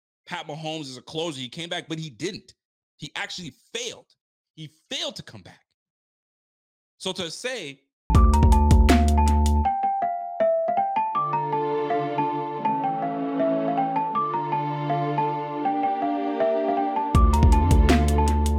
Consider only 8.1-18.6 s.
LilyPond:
<<
  \new Staff \with { instrumentName = "Celesta" } { \time 4/4 \key d \minor \tempo 4 = 160 d'''8 bes''8 a''4 f''8. a''4~ a''16 | g''8 g''8 f''4 e''8. f''16 g''8 a''8 | d'''8 bes''8 a''4 f''8. a''4~ a''16 | a''8 g''8 f''4 e''8. f''16 g''8 a''8 |
d'''8 bes''8 a''4 f''8. a''4~ a''16 | g''8 g''8 f''4 e''8. f''16 g''8 a''8 | d'''8 bes''8 a''4 f''8. a''4~ a''16 | }
  \new Staff \with { instrumentName = "String section" } { \time 4/4 \key d \minor r1 | r1 | <d d' f' a'>1 | <e a cis'>1 |
<d d' f' a'>1 | <bes g'>1 | <d f' a'>1 | }
  \new Staff \with { instrumentName = "808-style bass" } { \clef bass \time 4/4 \key d \minor d,8. d,8. d,2~ d,8 | r1 | r1 | r1 |
r1 | r1 | d,8. d,8 f,16 d,2~ d,8 | }
  \new DrumStaff \with { instrumentName = "Drums" } \drummode { \time 4/4 <hh bd>8 hh16 bd16 hh8 <hh bd>8 <hh sn>8 hh8 hh8 hh8 | r4 r4 r4 r4 | r4 r4 r4 r4 | r4 r4 r4 r4 |
r4 r4 r4 r4 | r4 r4 r4 r4 | <hh bd>8 hh16 bd16 hh8 <hh bd>8 <hh sn>8 hh8 hh8 hh8 | }
>>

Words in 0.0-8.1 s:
Pat Mahomes is a closer, he came back, but he didn't. He actually failed. He failed to come back. So to say